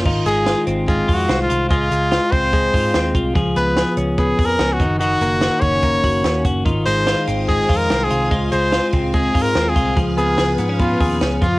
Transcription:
0.05 picked electric bass G#1, clean electric guitar D#3 F4, kick, crash
0.26 picked electric bass G#1, clean electric guitar G#3, trumpet G#4, hi-hat pedal, open hi-hat
0.46 clean electric guitar F4, snare, hi-hat pedal, open hi-hat
0.67 picked electric bass G#1, clean electric guitar C4, hi-hat pedal, open hi-hat
0.88 clean electric guitar G#3, trumpet F4, kick, hi-hat pedal, open hi-hat
1.08 picked electric bass F2, clean electric guitar F4, kick, hi-hat pedal, open hi-hat
1.14 trumpet F#4
1.29 picked electric bass C2, clean electric guitar C4, snare, hi-hat pedal, open hi-hat
1.42 trumpet F4
1.49 picked electric bass C2, clean electric guitar F4, hi-hat pedal, open hi-hat
1.70 picked electric bass C#2, clean electric guitar G#3 F4, trumpet F4, kick, hi-hat pedal, open hi-hat
1.91 picked electric bass C#2, clean electric guitar G#3, hi-hat pedal, open hi-hat
2.11 clean electric guitar F4, snare, hi-hat pedal, open hi-hat
2.32 picked electric bass C#2, clean electric guitar C4, trumpet C5, kick, hi-hat pedal, open hi-hat
2.53 clean electric guitar G#3, kick, hi-hat pedal, open hi-hat
2.74 picked electric bass G#2, clean electric guitar F4, kick, hi-hat pedal, open hi-hat
2.94 picked electric bass D#2, clean electric guitar C4, snare, hi-hat pedal, open hi-hat
3.15 picked electric bass C2, clean electric guitar F4, kick, hi-hat pedal, open hi-hat
3.35 picked electric bass C#2, clean electric guitar F3 G#4, kick, hi-hat pedal, open hi-hat
3.56 picked electric bass C#2, clean electric guitar B3, trumpet B4, hi-hat pedal, open hi-hat
3.77 clean electric guitar G#4, snare, hi-hat pedal, open hi-hat
3.97 picked electric bass C#2, clean electric guitar C#4, hi-hat pedal, open hi-hat
4.18 clean electric guitar B3, trumpet G#4, kick, hi-hat pedal, open hi-hat
4.39 picked electric bass F2, clean electric guitar G#4, kick, hi-hat pedal, open hi-hat
4.46 trumpet A#4
4.59 picked electric bass C#2, clean electric guitar C#4, snare, hi-hat pedal, open hi-hat
4.73 trumpet F#4
4.80 picked electric bass F#1, clean electric guitar D#3, kick, hi-hat pedal, open hi-hat
4.99 clean electric guitar D#3 F#4, trumpet F#4, hi-hat pedal, open hi-hat
5.21 picked electric bass F#1, clean electric guitar A#3, hi-hat pedal, open hi-hat
5.41 clean electric guitar F#4, snare, hi-hat pedal, open hi-hat
5.61 picked electric bass F#1, clean electric guitar C#4, trumpet C#5, kick, hi-hat pedal, open hi-hat
5.82 clean electric guitar A#3, kick, hi-hat pedal, open hi-hat
6.03 picked electric bass F#1, clean electric guitar F#4, kick, hi-hat pedal, open hi-hat
6.24 picked electric bass D#2, clean electric guitar C#4, snare, hi-hat pedal, open hi-hat
6.45 picked electric bass F#1, clean electric guitar F#4, kick, hi-hat pedal, open hi-hat
6.65 picked electric bass G#1, clean electric guitar D#3 F4, string machine C5 F5 G#5 D#6, kick, hi-hat pedal, open hi-hat
6.86 picked electric bass G#1, clean electric guitar G#3, trumpet C5, hi-hat pedal, open hi-hat
7.07 clean electric guitar F4, snare, hi-hat pedal, open hi-hat
7.27 picked electric bass G#1, clean electric guitar C4, hi-hat pedal, open hi-hat
7.48 clean electric guitar G#3, trumpet G#4, kick, hi-hat pedal, open hi-hat
7.69 picked electric bass F2, clean electric guitar F4, kick, hi-hat pedal, open hi-hat
7.77 trumpet A#4
7.90 picked electric bass C2, clean electric guitar C4, snare, hi-hat pedal, open hi-hat
8.04 trumpet G#4
8.10 picked electric bass C2, clean electric guitar F4, hi-hat pedal, open hi-hat
8.31 picked electric bass C#2, clean electric guitar G#3 F4, string machine C4 F5, kick, hi-hat pedal, open hi-hat
8.52 picked electric bass C#2, clean electric guitar G#3, trumpet C5, hi-hat pedal, open hi-hat
8.72 clean electric guitar F4, snare, hi-hat pedal, open hi-hat
8.92 picked electric bass C#2, clean electric guitar C4, kick, hi-hat pedal, open hi-hat
9.13 clean electric guitar G#3, trumpet G#4, kick, hi-hat pedal, open hi-hat
9.34 picked electric bass G#2, clean electric guitar F4, kick, hi-hat pedal, open hi-hat
9.42 trumpet A#4
9.55 picked electric bass D#2, clean electric guitar C4, snare, hi-hat pedal, open hi-hat
9.69 trumpet G#4
9.76 picked electric bass C2, clean electric guitar F4, kick, hi-hat pedal, open hi-hat
9.96 picked electric bass C#2, clean electric guitar F3 G#4, string machine B4 G#5, kick, hi-hat pedal, open hi-hat
10.17 picked electric bass C#2, clean electric guitar B3, trumpet G#4, hi-hat pedal, open hi-hat
10.38 picked electric bass C#2, clean electric guitar G#4, snare, hi-hat pedal, open hi-hat
10.58 picked electric bass G#2, clean electric guitar B3, hi-hat pedal, open hi-hat
10.69 clean electric guitar C#4
10.79 clean electric guitar B3, trumpet F4, kick, hi-hat pedal, open hi-hat
11.00 picked electric bass D#2, clean electric guitar G#4, kick, hi-hat pedal, open hi-hat
11.21 picked electric bass C#2, clean electric guitar C#4, snare, hi-hat pedal, open hi-hat
11.41 picked electric bass F#1, clean electric guitar F3, trumpet F4, string machine A#4 F#5 C#6, kick, hi-hat pedal, open hi-hat

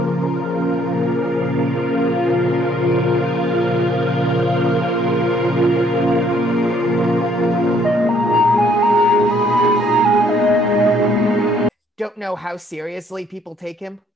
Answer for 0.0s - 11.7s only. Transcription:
0.04 string machine A#2 C#3 F3 F4 A#4
7.85 string machine B2 G#3 D#4 G#4, soft synth lead D#5
8.09 soft synth lead A#5
8.58 soft synth lead G#5
8.82 soft synth lead A#5
9.31 soft synth lead B5
9.80 soft synth lead A#5
10.04 soft synth lead G#5
10.29 soft synth lead D#5

